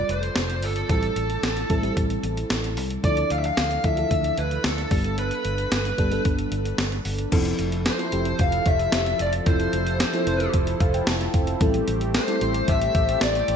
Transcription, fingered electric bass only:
0.09 F1
0.36 F1
0.63 G1
0.90 A1
1.16 A1
1.43 A1
1.70 A1
1.97 A1
2.23 A1
2.50 A1
2.77 C2
3.04 D2
3.31 D2
3.57 D2
3.84 D2
4.11 D2
4.38 D2
4.64 D2
4.91 G1
5.45 G1
5.72 G1
5.99 G1
6.25 G1
6.52 G1
6.79 G1
7.05 G1
7.32 F1
7.59 F1
8.13 F1
8.39 F1
8.66 F1
8.93 F1
9.20 F1
9.47 F1
9.73 F1
10.27 F1
10.54 F1
10.80 F1
11.07 F1
11.34 F1
11.61 A1
11.88 A1
12.41 A1
12.68 A1
12.95 A1
13.21 A1
13.48 A1

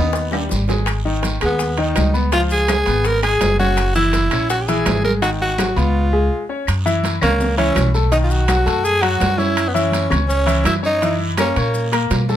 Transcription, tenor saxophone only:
Already playing: D#4
1.45 B3
1.80 D#4
2.33 F4
2.52 G#4
3.06 A#4
3.23 G#4
3.59 F#4
3.96 E4
4.50 F#4
4.61 G4
4.67 G#4
5.05 A#4
5.22 F#4
5.41 F#4
5.77 F4
7.23 A#3
7.58 C#4
8.11 D#4
8.23 F4
8.30 F#4
8.84 G#4
9.02 F#4
9.38 E4
9.68 B3
9.74 C#4
10.28 C#4
10.66 E4
10.86 D#4
11.40 C#4
11.58 A#3

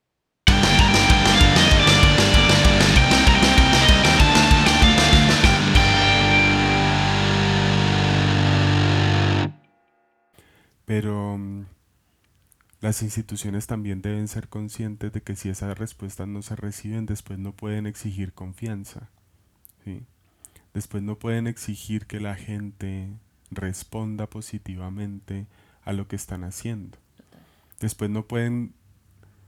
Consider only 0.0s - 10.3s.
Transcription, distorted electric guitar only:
0.48 G2 D3 G3 A#3 D4
0.63 G2 D3 G3 A#3 D4
0.78 G2 D3 G3 A#3 D4
0.95 G2 D3 G3 A#3 D4
1.10 G2 D3 G3 A#3 D4
1.25 G2 D3 G3 A#3 D4
1.40 G2 D3 G3 A#3 D4
1.56 G2 D3 G3 A#3 D4
1.72 G2 D3 G3 A#3 D4
1.87 G2 D3 G3 A#3 D4
2.02 G2 D3 G3 A#3 D4
2.18 G2 D3 G3 A#3 D4
2.33 G2 D3 G3 A#3 D4
2.48 G2 D3 G3 A#3 D4
2.64 G2 D3 G3 A#3 D4
2.79 G2 D3 G3 A#3 D4
2.95 C3 G3 C4 D#4
3.11 C3 G3 C4 D#4
3.26 C3 G3 C4 D#4
3.43 C3 G3 C4 D#4
3.57 C3 G3 C4 D#4
3.73 C3 G3 C4 D#4
3.89 C3 G3 C4 D#4
4.04 C3 G3 C4 D#4
4.20 D3 F3 A3 D4
4.36 D3 F3 A3 D4
4.51 D3 F3 A3 D4
4.67 D3 F3 A3 D4
4.83 D3 F3 A3 D4
4.98 D3 F3 A3 D4
5.14 D3 F3 A3 D4
5.29 D3 F3 A3 D4
5.43 G2 D3 G3 A#3
5.47 D4
5.75 G2 D3 G3 A#3 D4

